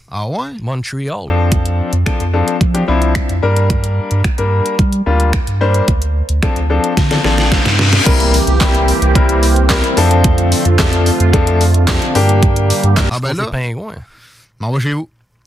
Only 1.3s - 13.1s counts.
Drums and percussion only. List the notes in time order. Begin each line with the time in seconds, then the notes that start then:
1.52 kick, closed hi-hat
1.65 closed hi-hat
1.93 closed hi-hat
2.06 finger snap, kick, closed hi-hat
2.20 closed hi-hat
2.48 closed hi-hat
2.61 kick, closed hi-hat
2.75 closed hi-hat
3.02 closed hi-hat
3.15 finger snap, kick, closed hi-hat
3.29 closed hi-hat
3.56 closed hi-hat
3.70 kick, closed hi-hat
3.84 closed hi-hat
4.11 closed hi-hat
4.24 finger snap, kick, closed hi-hat
4.38 closed hi-hat
4.66 closed hi-hat
4.79 kick, closed hi-hat
4.93 closed hi-hat
5.20 closed hi-hat
5.33 finger snap, kick, closed hi-hat
5.47 closed hi-hat
5.74 closed hi-hat
5.88 kick, closed hi-hat
6.02 closed hi-hat
6.29 closed hi-hat
6.43 finger snap, kick, closed hi-hat
6.56 closed hi-hat
6.84 closed hi-hat
6.97 kick, snare, closed hi-hat
7.11 snare, closed hi-hat
7.24 snare
7.38 snare, closed hi-hat
7.52 kick, snare, closed hi-hat
7.65 snare, closed hi-hat
7.79 snare
7.93 snare, closed hi-hat
8.06 kick, closed hi-hat, crash
8.20 closed hi-hat
8.34 open hi-hat
8.47 closed hi-hat
8.60 kick, snare, clap, closed hi-hat
8.75 closed hi-hat
8.88 open hi-hat
9.02 closed hi-hat
9.15 kick, closed hi-hat
9.29 closed hi-hat
9.43 open hi-hat
9.56 closed hi-hat
9.69 kick, snare, clap, closed hi-hat
9.84 closed hi-hat
9.97 open hi-hat
10.11 closed hi-hat
10.24 kick, closed hi-hat
10.38 closed hi-hat
10.52 open hi-hat
10.65 closed hi-hat
10.79 kick, snare, clap, closed hi-hat
10.93 closed hi-hat
11.06 open hi-hat
11.20 closed hi-hat
11.33 kick, closed hi-hat
11.47 closed hi-hat
11.61 open hi-hat
11.74 closed hi-hat
11.87 kick, snare, clap, closed hi-hat
12.02 closed hi-hat
12.15 open hi-hat
12.29 closed hi-hat
12.43 kick, closed hi-hat
12.56 closed hi-hat
12.70 open hi-hat
12.83 closed hi-hat
12.97 kick, snare, clap, closed hi-hat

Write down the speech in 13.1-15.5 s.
Ah ben là. Pingouins. On va chez vous.